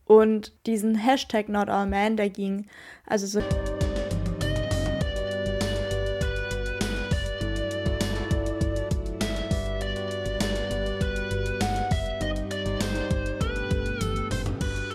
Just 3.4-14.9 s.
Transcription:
Already playing: tine electric piano G2 D#4 G4 C5 C#5 D5, string machine G3 C4 D#4, lead electric guitar D5
3.43 tine electric piano D5
3.51 fm bass G1, kick, closed hi-hat
3.66 closed hi-hat
3.81 fm bass G1, kick, snare, closed hi-hat
3.96 snare, closed hi-hat
4.11 fm bass G1, closed hi-hat, high tom
4.26 closed hi-hat, high tom
4.41 fm bass G1, lead electric guitar D#5, closed hi-hat, mid tom, tambourine
4.56 closed hi-hat, mid tom
4.71 fm bass F#1, floor tom, open hi-hat
4.86 closed hi-hat, floor tom
5.00 fm bass G1, tine electric piano G2 F#4 G4 B4 D5, string machine B3 F#5, lead electric guitar D5, kick, closed hi-hat
5.15 tine electric piano F#4 G4 B4 D5, closed hi-hat
5.31 closed hi-hat
5.46 fm bass G1, closed hi-hat
5.61 fm bass G1, lead electric guitar D5, snare, closed hi-hat, tambourine
5.76 closed hi-hat
5.90 fm bass G1, tine electric piano F#4 G4 B4 D5, closed hi-hat
6.06 closed hi-hat
6.21 fm bass G1, lead electric guitar B4, kick, closed hi-hat
6.36 closed hi-hat
6.51 fm bass G1, closed hi-hat
6.66 closed hi-hat
6.81 fm bass G1, lead electric guitar B4, snare, closed hi-hat, tambourine
6.96 closed hi-hat
7.11 fm bass F#1, lead electric guitar D5, kick, open hi-hat
7.26 closed hi-hat
7.40 fm bass G1, tine electric piano G2 E4 F#4 A4 D5, string machine F#3 A3 E4, closed hi-hat
7.56 closed hi-hat
7.71 closed hi-hat
7.85 fm bass G1, tine electric piano E4 F#4 A4 D5, kick, closed hi-hat
8.01 fm bass G1, snare, closed hi-hat, tambourine
8.15 tine electric piano E4 F4 A4 D5, closed hi-hat
8.22 tine electric piano F#4
8.31 fm bass G1, kick, closed hi-hat
8.46 closed hi-hat
8.61 fm bass G1, kick, closed hi-hat
8.76 closed hi-hat
8.91 fm bass G1, kick, closed hi-hat
9.06 closed hi-hat
9.21 fm bass G1, lead electric guitar E5, snare, closed hi-hat, tambourine
9.36 closed hi-hat
9.50 fm bass G1, tine electric piano G2 F#4 G4 B4 D5, string machine G3 B3 F#5, kick, open hi-hat
9.66 closed hi-hat
9.81 lead electric guitar D5, closed hi-hat
9.96 tine electric piano F#4 G4 B4 D5, closed hi-hat
10.11 closed hi-hat
10.26 fm bass G1, closed hi-hat
10.40 fm bass G1, lead electric guitar D5, snare, closed hi-hat, tambourine
10.56 closed hi-hat
10.71 fm bass G1, tine electric piano F#4 G4 B4 D5, closed hi-hat
10.86 closed hi-hat
11.01 fm bass G1, lead electric guitar B4, kick, closed hi-hat
11.16 closed hi-hat
11.31 fm bass G1, closed hi-hat
11.46 closed hi-hat
11.61 fm bass G1, lead electric guitar F#5, snare, closed hi-hat, tambourine
11.76 closed hi-hat
11.91 fm bass F#1, lead electric guitar E5, kick, open hi-hat
12.06 closed hi-hat
12.20 fm bass G1, tine electric piano G2 D#4 G4 C5 D#5, string machine G3 C4 D#4, lead electric guitar D#5, closed hi-hat
12.36 closed hi-hat
12.51 lead electric guitar D5, closed hi-hat
12.65 fm bass G1, tine electric piano D#4 G4 C5 D5, closed hi-hat
12.81 fm bass G1, lead electric guitar C5, snare, closed hi-hat, tambourine
12.95 tine electric piano D#4 G4 C5 D5, closed hi-hat
13.11 fm bass G1, kick, closed hi-hat
13.26 closed hi-hat
13.40 fm bass G1, tine electric piano G2 D4 G4 A4 B4, string machine B2 A3 G4, lead electric guitar B4, kick, closed hi-hat
13.56 closed hi-hat
13.71 fm bass G1, kick, closed hi-hat
13.86 closed hi-hat
14.01 fm bass G1, lead electric guitar A4, closed hi-hat, high tom, tambourine
14.16 closed hi-hat
14.31 fm bass F#1, lead electric guitar C5, mid tom, open hi-hat
14.46 closed hi-hat, floor tom
14.60 fm bass G1, tine electric piano G2 D4 F#4 G4 B4, lead electric guitar B4, kick, closed hi-hat, crash
14.76 closed hi-hat
14.91 lead electric guitar B4, closed hi-hat

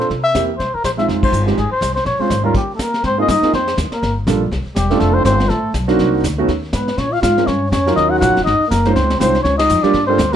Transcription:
Already playing: grand piano C4 D4 F4 A4
0.01 snare
0.10 upright bass C3, brush sweep, kick, snare
0.24 muted trumpet E5
0.34 upright bass E2, grand piano A#3 C4 E4 G4, kick, snare, hi-hat pedal
0.58 upright bass C2, muted trumpet C5, brush sweep, kick, snare
0.74 muted trumpet A#4, muted upright bass stroke
0.84 upright bass A#1, muted trumpet C5, kick, snare, hi-hat pedal
0.97 grand piano G#3 C4 D#4 F4, muted trumpet E5, snare
1.08 upright bass F1, brush sweep, kick, snare
1.23 muted trumpet C5, kick, ride
1.32 upright bass G1, hi-hat pedal
1.47 grand piano G#3 C4 D#4 G4, snare
1.57 upright bass G#1, muted trumpet G#4, brush sweep, kick, snare
1.72 muted trumpet C5, muted upright bass stroke
1.81 upright bass C2, kick, snare, hi-hat pedal
1.95 muted trumpet C5, snare
2.05 upright bass A#1, muted trumpet C#5, brush sweep, kick, snare
2.19 grand piano G#3 C4 C#4 F4, muted trumpet C5, muted upright bass stroke
2.30 upright bass G#1, kick, snare, hi-hat pedal
2.43 grand piano D#2 G3 A#3 C#4 F4, muted trumpet A#4
2.55 muted trumpet G4, brush sweep, kick, snare, crash
2.75 trombone A3, muted trumpet A4
2.79 trombone A#3, muted trumpet A#4, kick, snare, hi-hat pedal
2.94 snare
3.03 upright bass G#2, trombone C4, muted trumpet C5, brush sweep, kick, snare
3.18 grand piano A#3 C4 D#4 F4 G#4, trombone D#4, muted trumpet D#5
3.28 upright bass G2, trombone D#4, muted trumpet D#5, kick, snare, hi-hat pedal
3.43 grand piano A#3 C4 D#4 F4 G#4, muted upright bass stroke, snare
3.53 upright bass F2, trombone C4, muted trumpet C5, brush sweep, kick, snare
3.68 snare
3.77 upright bass D#2, kick, snare, hi-hat pedal
3.91 trombone A#3, muted trumpet A#4, muted upright bass stroke, snare
4.02 upright bass G1, brush sweep, kick, snare
4.27 upright bass A#1, grand piano G3 A#3 D4 F4 A4, kick, snare, hi-hat pedal
4.51 upright bass C2, brush sweep, kick, snare
4.64 muted upright bass stroke
4.74 upright bass E1, trombone G3, muted trumpet G4, kick, snare, hi-hat pedal
4.90 grand piano A3 C4 D4 F4 A4, snare
5.00 upright bass F1, trombone A3, muted trumpet A4, brush sweep, kick, snare
5.14 trombone C4, muted trumpet C5
5.25 upright bass G1, trombone C4, muted trumpet C5, kick, snare, hi-hat pedal
5.40 snare
5.49 upright bass A1, trombone A3, muted trumpet A4, brush sweep, kick, snare
5.74 upright bass B1, kick, snare, hi-hat pedal
5.88 trombone F#3, grand piano A#3 C4 D4 D#4 F#4, muted trumpet F#4, snare
5.99 upright bass C2, brush sweep, kick, snare
6.24 upright bass D2, kick, snare, hi-hat pedal
6.38 grand piano A3 B3 C#4 D#4 F#4
6.48 upright bass D#2, brush sweep, kick, snare
6.73 upright bass G#2, trombone B3, muted trumpet B4, kick, snare, hi-hat pedal
6.88 snare
6.97 upright bass A#2, trombone C#4, muted trumpet C#5, brush sweep, kick, snare
7.11 trombone F4, muted trumpet F5
7.21 upright bass G#2, trombone F4, muted trumpet F5, kick, snare, hi-hat pedal
7.37 grand piano G#3 C4 C#4 F4 A#4, snare
7.45 upright bass G2, trombone C#4, muted trumpet C#5, brush sweep, kick, snare
7.70 upright bass F2, trombone C#4, muted trumpet C#5, kick, snare, hi-hat pedal
7.86 grand piano F#3 C#4 D#4 F4 A#4, snare
7.95 upright bass D#2, trombone D#4, muted trumpet D#5, brush sweep, kick, snare
8.10 trombone F#4, muted trumpet F#5
8.18 upright bass A#1, grand piano F#3 C#4 D#4 F4 A#4, trombone F#4, muted trumpet F#5, kick, snare, hi-hat pedal
8.29 upright bass F#1
8.37 upright bass D#1, snare
8.44 upright bass G#1, trombone D#4, muted trumpet D#5, brush sweep, kick, snare
8.60 muted upright bass stroke
8.68 upright bass F#1, trombone A#3, muted trumpet A#4, kick, snare, hi-hat pedal
8.85 grand piano G#3 C#4 D#4 F4 C5, snare
8.94 upright bass C#2, trombone C4, muted trumpet C5, brush sweep, kick, snare
9.10 snare
9.17 upright bass C2, grand piano G#3 C#4 D#4 F4 C5, trombone C4, muted trumpet C5, kick, snare, hi-hat pedal
9.35 snare
9.42 upright bass C#2, trombone C#4, muted trumpet C#5, brush sweep, kick, snare
9.57 trombone D#4, muted trumpet D#5, snare, ride
9.69 upright bass F2, hi-hat pedal
9.83 grand piano G3 A#3 D4 F4 G4, trombone D4, muted trumpet D5, muted upright bass stroke, snare
9.94 upright bass G2, brush sweep, kick, snare
10.07 grand piano G3 A#3 D4 F4 A4, trombone C4, muted trumpet C5
10.18 upright bass D2, kick, snare, hi-hat pedal
10.33 trombone A#3, muted trumpet A#4

